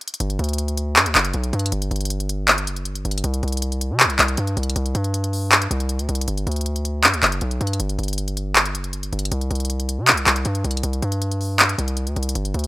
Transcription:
0.01 closed hi-hat
0.08 closed hi-hat
0.14 closed hi-hat
0.20 808-style bass G1, closed hi-hat
0.30 closed hi-hat
0.39 808-style bass D2, closed hi-hat
0.44 closed hi-hat
0.49 closed hi-hat
0.53 closed hi-hat
0.58 closed hi-hat
0.68 closed hi-hat
0.77 closed hi-hat
0.96 808-style bass G2, clap, closed hi-hat
1.06 808-style bass D2, closed hi-hat
1.15 808-style bass F#1, clap, closed hi-hat
1.25 closed hi-hat
1.34 808-style bass B1, closed hi-hat
1.44 closed hi-hat
1.53 808-style bass G2, closed hi-hat
1.59 closed hi-hat
1.66 closed hi-hat
1.72 808-style bass G1, closed hi-hat
1.82 closed hi-hat
1.91 808-style bass G1, closed hi-hat
1.96 closed hi-hat
2.01 closed hi-hat
2.05 closed hi-hat
2.10 closed hi-hat
2.20 closed hi-hat
2.29 closed hi-hat
2.48 clap, closed hi-hat
2.58 closed hi-hat
2.67 808-style bass F#1, closed hi-hat
2.76 closed hi-hat
2.85 808-style bass G1, closed hi-hat
2.95 closed hi-hat
3.05 808-style bass G1, closed hi-hat
3.11 closed hi-hat
3.18 closed hi-hat
3.24 808-style bass C2, closed hi-hat
3.34 closed hi-hat
3.43 808-style bass C2, closed hi-hat
3.48 closed hi-hat
3.52 closed hi-hat
3.57 closed hi-hat
3.62 closed hi-hat
3.72 closed hi-hat
3.81 closed hi-hat
3.90 808-style bass C3
4.00 clap, closed hi-hat
4.05 808-style bass C2
4.10 closed hi-hat
4.19 808-style bass C2, clap, closed hi-hat
4.28 closed hi-hat
4.37 808-style bass G2, closed hi-hat
4.47 closed hi-hat
4.57 808-style bass C2, closed hi-hat
4.63 closed hi-hat
4.70 closed hi-hat
4.76 808-style bass C2, closed hi-hat
4.86 closed hi-hat
4.95 808-style bass G2, closed hi-hat
5.04 closed hi-hat
5.14 closed hi-hat
5.24 closed hi-hat
5.33 open hi-hat
5.51 clap, closed hi-hat
5.62 closed hi-hat
5.71 808-style bass C2, closed hi-hat
5.80 closed hi-hat
5.89 closed hi-hat
5.99 808-style bass D2, closed hi-hat
6.09 808-style bass C2, closed hi-hat
6.15 closed hi-hat
6.21 closed hi-hat
6.28 808-style bass G1, closed hi-hat
6.38 closed hi-hat
6.47 808-style bass D2, closed hi-hat
6.52 closed hi-hat
6.56 closed hi-hat
6.61 closed hi-hat
6.66 closed hi-hat
6.76 closed hi-hat
6.85 closed hi-hat
7.03 808-style bass G2, clap, closed hi-hat
7.13 808-style bass D2, closed hi-hat
7.23 808-style bass F#1, clap, closed hi-hat
7.32 closed hi-hat
7.41 808-style bass B1, closed hi-hat
7.51 closed hi-hat
7.61 808-style bass G2, closed hi-hat
7.67 closed hi-hat
7.73 closed hi-hat
7.80 808-style bass G1, closed hi-hat
7.89 closed hi-hat
7.99 808-style bass G1, closed hi-hat
8.03 closed hi-hat
8.08 closed hi-hat
8.13 closed hi-hat
8.18 closed hi-hat
8.28 closed hi-hat
8.37 closed hi-hat
8.55 clap, closed hi-hat
8.66 closed hi-hat
8.75 808-style bass F#1, closed hi-hat
8.84 closed hi-hat
8.93 808-style bass G1, closed hi-hat
9.03 closed hi-hat
9.13 808-style bass G1, closed hi-hat
9.19 closed hi-hat
9.25 closed hi-hat
9.32 808-style bass C2, closed hi-hat
9.41 closed hi-hat
9.51 808-style bass C2, closed hi-hat
9.55 closed hi-hat
9.60 closed hi-hat
9.65 closed hi-hat
9.70 closed hi-hat
9.80 closed hi-hat
9.89 closed hi-hat
9.98 808-style bass C3
10.07 clap, closed hi-hat
10.12 808-style bass C2
10.17 closed hi-hat
10.27 808-style bass C2, clap, closed hi-hat
10.36 closed hi-hat
10.45 808-style bass G2, closed hi-hat
10.55 closed hi-hat
10.64 808-style bass C2, closed hi-hat
10.71 closed hi-hat
10.77 closed hi-hat
10.83 808-style bass C2, closed hi-hat
10.93 closed hi-hat
11.02 808-style bass G2, closed hi-hat
11.12 closed hi-hat
11.22 closed hi-hat
11.32 closed hi-hat
11.41 open hi-hat
11.59 clap, closed hi-hat
11.69 closed hi-hat
11.78 808-style bass C2, closed hi-hat
11.88 closed hi-hat
11.97 closed hi-hat
12.07 808-style bass D2, closed hi-hat
12.16 808-style bass C2, closed hi-hat
12.23 closed hi-hat
12.29 closed hi-hat
12.35 808-style bass G1, closed hi-hat
12.45 closed hi-hat
12.54 808-style bass D2, closed hi-hat
12.59 closed hi-hat
12.64 closed hi-hat

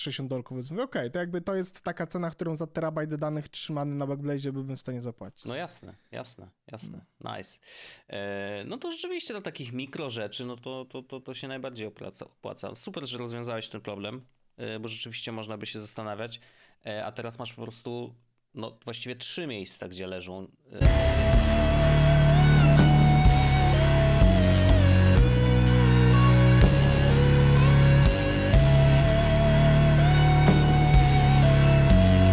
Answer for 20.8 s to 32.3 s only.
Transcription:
20.85 fingered electric bass C#1, distorted electric guitar C#2, lead electric guitar E5, kick, crash
21.33 fingered electric bass D1, distorted electric guitar D2, kick, crash
21.81 crash
22.29 lead electric guitar F#5, crash
22.56 snare
22.77 lead electric guitar F#5, snare, crash
23.25 fingered electric bass C#1, distorted electric guitar C#2, kick, crash
23.74 lead electric guitar E5, crash
24.21 fingered electric bass F#1, distorted electric guitar F#2, kick, crash
24.40 lead electric guitar D#5
24.69 lead electric guitar C#5, kick, crash
25.16 fingered electric bass B1, distorted electric guitar B2, lead electric guitar B4, kick, crash
25.66 crash
25.83 lead electric guitar A#4
26.14 lead electric guitar C#5, crash
26.61 fingered electric bass C#1, distorted electric guitar C#2, kick, snare, crash
27.10 lead electric guitar B4, crash
27.57 lead electric guitar C#5, crash
28.05 fingered electric bass G1, distorted electric guitar G2, kick, crash
28.53 fingered electric bass C#1, distorted electric guitar C#2, lead electric guitar E5, kick, crash
29.01 fingered electric bass D1, distorted electric guitar D2, crash
29.50 crash
29.99 lead electric guitar F#5, crash
30.46 lead electric guitar F#5, snare, crash
30.94 fingered electric bass C#1, distorted electric guitar C#2, kick, crash
31.42 lead electric guitar E5, crash
31.90 fingered electric bass F#1, distorted electric guitar F#2, kick, crash

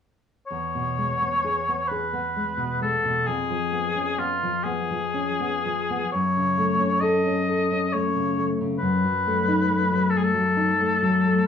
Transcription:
0.47 nylon-string guitar E2, oboe C#5
0.75 nylon-string guitar B2
0.98 nylon-string guitar G#3
1.22 nylon-string guitar B3
1.44 nylon-string guitar G#4
1.68 nylon-string guitar B3
1.88 nylon-string guitar G#4, oboe B4
2.13 nylon-string guitar B3
2.36 nylon-string guitar G#3
2.57 nylon-string guitar B2
2.81 nylon-string guitar G#3, oboe A4
3.04 nylon-string guitar B2
3.26 nylon-string guitar F2, oboe G#4
3.50 nylon-string guitar F3
3.72 nylon-string guitar B3
3.95 nylon-string guitar C#4
4.18 nylon-string guitar B3, oboe F4
4.43 nylon-string guitar F3
4.64 nylon-string guitar B3, oboe G#4
4.91 nylon-string guitar F3
5.14 nylon-string guitar C#4
5.40 nylon-string guitar B3
5.65 nylon-string guitar F3
5.90 nylon-string guitar B3
6.12 nylon-string guitar F#2, oboe C#5
6.37 nylon-string guitar C#3
6.58 nylon-string guitar A3
6.79 nylon-string guitar C#4
7.01 nylon-string guitar A4, oboe D#5
7.26 nylon-string guitar C#4
7.48 nylon-string guitar A4
7.72 nylon-string guitar C#4
7.93 nylon-string guitar A3, oboe C#5
8.15 nylon-string guitar C#3
8.38 nylon-string guitar A3
8.61 nylon-string guitar C#3
8.79 nylon-string guitar F#2, oboe B4
9.05 nylon-string guitar F#3
9.27 nylon-string guitar A3
9.48 nylon-string guitar D#4
9.69 nylon-string guitar A3
9.91 nylon-string guitar F#3
10.10 oboe A4
10.15 nylon-string guitar A3, oboe G#4
10.24 oboe A4
10.34 nylon-string guitar F#3
10.57 nylon-string guitar D#4
10.81 nylon-string guitar A3
11.02 nylon-string guitar F#3
11.26 nylon-string guitar A3

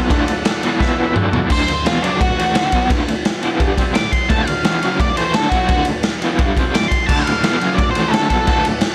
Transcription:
Already playing: overdriven electric guitar B3, transistor combo organ A4 D5 F#5
0.09 overdriven electric guitar D2 A2 D3, kick, ride
0.28 overdriven electric guitar D2 A2, ride
0.45 snare, ride
0.63 overdriven electric guitar E2 B2 E3, ride
0.79 overdriven electric guitar E2 B2 E3, transistor combo organ E4 B4 E5, kick, snare
1.12 overdriven electric guitar D2 A2 D3, transistor combo organ F#4 A4 D5, mid tom
1.32 overdriven electric guitar E2 B2 E3, floor tom
1.49 overdriven electric guitar D2 A2 D3, lead electric guitar C5, kick, crash
1.68 overdriven electric guitar D2 A2, ride
1.85 overdriven electric guitar E2 B2 E3, lead electric guitar F4, snare, ride
2.02 overdriven electric guitar F#2 C#3 F#3, lead electric guitar D4, ride
2.19 overdriven electric guitar D2 A2, lead electric guitar F#4, kick, ride
2.35 overdriven electric guitar A2 E3 A3
2.39 ride
2.53 overdriven electric guitar D2 A2 D3, snare, ride
2.71 overdriven electric guitar B2 F#3 B3, kick, ride
2.90 overdriven electric guitar D2 A2 D3, kick, ride
3.07 overdriven electric guitar D2 A2, ride
3.25 snare, ride
3.41 overdriven electric guitar E2 B2 E3, ride
3.60 overdriven electric guitar G2 D3 G3, kick, ride
3.76 overdriven electric guitar C3 G3 C4, kick, ride
3.94 overdriven electric guitar D2 A2, lead electric guitar D6, snare, ride
4.12 lead electric guitar C6, muted overdriven electric guitar stroke, kick, ride
4.29 overdriven electric guitar D2 A2 D3, lead electric guitar A5, kick, ride
4.47 overdriven electric guitar D2 A2, lead electric guitar F5, ride
4.64 overdriven electric guitar E2 B2 E3, snare, ride
4.83 overdriven electric guitar F#2 C#3 F#3, ride
5.00 overdriven electric guitar D2 A2, lead electric guitar D5, kick, ride
5.16 overdriven electric guitar A2 E3 A3, lead electric guitar C5, ride
5.34 overdriven electric guitar D2 A2 D3, lead electric guitar A4, snare, ride
5.49 overdriven electric guitar B2, lead electric guitar F#4, kick, ride
5.54 overdriven electric guitar F#3 B3
5.68 overdriven electric guitar D2 A2 D3, kick, ride
5.85 overdriven electric guitar D2 A2, ride
6.03 snare, ride
6.22 overdriven electric guitar E2 B2 E3, ride
6.39 overdriven electric guitar G2 D3 G3, kick, ride
6.57 overdriven electric guitar C3 G3 C4, kick, ride
6.74 overdriven electric guitar D2 A2, lead electric guitar D6, snare, ride
6.88 lead electric guitar C6, muted overdriven electric guitar stroke, kick, ride
7.06 transistor combo organ F#4 A4, lead electric guitar A5, kick, crash
7.10 overdriven electric guitar D2 A2 D3, transistor combo organ D5
7.24 overdriven electric guitar D2 A2, lead electric guitar F5, ride
7.43 overdriven electric guitar E2 B2 E3, snare, ride
7.60 overdriven electric guitar F#2 C#3 F#3, ride
7.75 overdriven electric guitar D2, lead electric guitar D5, kick, ride
7.79 overdriven electric guitar A2
7.91 lead electric guitar C5
7.95 overdriven electric guitar A2 E3 A3, ride
8.08 overdriven electric guitar D2, lead electric guitar A4
8.13 overdriven electric guitar A2 D3, snare, ride
8.29 overdriven electric guitar B2 F#3 B3, lead electric guitar A4, kick, ride
8.47 overdriven electric guitar D2 A2 D3, kick, ride
8.65 overdriven electric guitar D2 A2, ride
8.81 snare, ride

